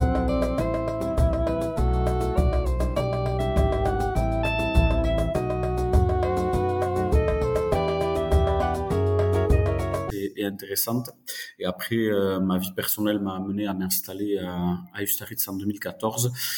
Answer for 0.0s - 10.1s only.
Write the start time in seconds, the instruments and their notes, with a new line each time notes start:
Already playing: tenor saxophone C4, soprano saxophone F#5
0.00 upright bass A#1, nylon-string guitar F#3
0.13 nylon-string guitar C4 E4 A4, pandeiro, tamborim, shaker
0.28 soprano saxophone D5, pandeiro
0.42 pandeiro, tamborim, shaker, surdo
0.58 upright bass A1, nylon-string guitar A2 G3 C4 E4, tenor saxophone E4, soprano saxophone C5, pandeiro, tamborim, shaker, surdo
0.74 pandeiro, tamborim, shaker
0.88 pandeiro, tamborim
1.00 nylon-string guitar G3 C4 E4, pandeiro, shaker, surdo
1.17 upright bass A#1, nylon-string guitar E3, pandeiro, tamborim, shaker, surdo
1.33 pandeiro, tamborim, shaker
1.46 nylon-string guitar G3 C4 E4, soprano saxophone B4, pandeiro, tamborim, surdo
1.61 pandeiro, shaker, surdo
1.77 upright bass B1, nylon-string guitar B2 F#3 A3 E4, tenor saxophone F#4, soprano saxophone A4, pandeiro, shaker, surdo
1.93 pandeiro, shaker
2.07 pandeiro, tamborim, shaker
2.19 nylon-string guitar F#3 A3 E4, pandeiro, shaker, surdo
2.36 upright bass B1, nylon-string guitar F#2, soprano saxophone D5, pandeiro, shaker, surdo
2.52 nylon-string guitar F#3 A3 E4, pandeiro, tamborim, shaker
2.65 soprano saxophone C5, pandeiro, shaker
2.80 nylon-string guitar G3 D4 E4, pandeiro, tamborim, shaker, surdo
2.96 upright bass B1, nylon-string guitar B2, tenor saxophone G4, soprano saxophone D5, pandeiro, tamborim, shaker, surdo
3.13 pandeiro, tamborim, shaker
3.26 pandeiro, tamborim
3.39 nylon-string guitar G3 D4 E4, soprano saxophone E5, pandeiro, shaker, surdo
3.56 upright bass G#1, nylon-string guitar B2, pandeiro, tamborim, shaker, surdo
3.72 pandeiro, tamborim, shaker
3.85 nylon-string guitar G3 D4 E4, soprano saxophone F#5, pandeiro, tamborim, shaker
4.00 pandeiro, shaker, surdo
4.15 upright bass A1, nylon-string guitar A2 G3 C4 E4, tenor saxophone E4, soprano saxophone G5, pandeiro, shaker, surdo
4.32 pandeiro, shaker
4.43 soprano saxophone A5, pandeiro, tamborim, shaker
4.58 nylon-string guitar G3 C4 E4, pandeiro, shaker, surdo
4.75 upright bass A1, nylon-string guitar E3, pandeiro, shaker, surdo
4.90 nylon-string guitar G3 C4 E4, pandeiro, tamborim, shaker
5.04 soprano saxophone E5, pandeiro
5.18 pandeiro, tamborim, shaker, surdo
5.34 upright bass B1, nylon-string guitar B2 F#3 A3 D#4, tenor saxophone F#4, soprano saxophone D#5, pandeiro, tamborim, shaker, surdo
5.50 pandeiro, tamborim, shaker
5.63 pandeiro, tamborim
5.78 nylon-string guitar F#3 A3 D#4, pandeiro, shaker, surdo
5.93 nylon-string guitar F#2, upright bass F#2, pandeiro, tamborim, shaker, surdo
6.09 nylon-string guitar F#3 A3 D#4, pandeiro, tamborim, shaker
6.23 soprano saxophone C5, pandeiro, tamborim
6.37 nylon-string guitar F#3 A3 D#4, pandeiro, shaker, surdo
6.53 upright bass F#2, nylon-string guitar B2 F#3 A3 D#4, soprano saxophone B4, pandeiro, shaker, surdo
6.69 pandeiro, shaker
6.82 soprano saxophone C5, pandeiro, tamborim, shaker
6.96 nylon-string guitar F#3 A3 D#4, pandeiro, shaker, surdo
7.12 upright bass D#2, nylon-string guitar F#2, tenor saxophone A4, soprano saxophone D#5, pandeiro, shaker, surdo
7.28 upright bass A1, nylon-string guitar F#3 A3 D#4, pandeiro, tamborim, shaker
7.41 upright bass B1, soprano saxophone C5, pandeiro
7.55 upright bass D#2, pandeiro, tamborim, shaker, surdo
7.72 upright bass E2, nylon-string guitar E3 B3 D4 G4, cavaquinho E4 G4 B4 D5, tenor saxophone G4, soprano saxophone D5, pandeiro, tamborim, shaker, surdo
7.88 cavaquinho E4 G4 B4 D5, pandeiro, tamborim, shaker
8.01 cavaquinho E4 G4 B4 D5, pandeiro, tamborim, shaker
8.15 nylon-string guitar B3 D4 G4, soprano saxophone E5, pandeiro, shaker, surdo
8.30 upright bass E2, nylon-string guitar B2, tenor saxophone G4, pandeiro, tamborim, shaker, surdo
8.47 cavaquinho G4 B4 D5, pandeiro, tamborim, shaker
8.60 nylon-string guitar B3 D4 G4, cavaquinho E4 G4 B4 D5, soprano saxophone F#5, pandeiro, tamborim
8.74 cavaquinho G4 B4 D5, pandeiro, shaker, surdo
8.90 upright bass F#2, nylon-string guitar F#3 C#4 E4 A#4, cavaquinho F#4 A#4 C#5 E5, tenor saxophone G#4, pandeiro, shaker, surdo
9.06 pandeiro, shaker
9.19 cavaquinho F#4 A#4 C#5 E5, pandeiro, tamborim
9.33 nylon-string guitar C#4 E4 A#4, cavaquinho F#4 A#4 C#5 E5, pandeiro, shaker, surdo
9.50 upright bass F#2, nylon-string guitar C#3, soprano saxophone D#5, pandeiro, shaker, surdo
9.66 nylon-string guitar C#4 E4 A#4, cavaquinho A#4 C#5 E5, pandeiro, tamborim, shaker
9.79 cavaquinho F#4 A#4 C#5 E5, soprano saxophone C#5, pandeiro, shaker
9.91 cavaquinho A#4 C#5 E5, pandeiro, tamborim, shaker, surdo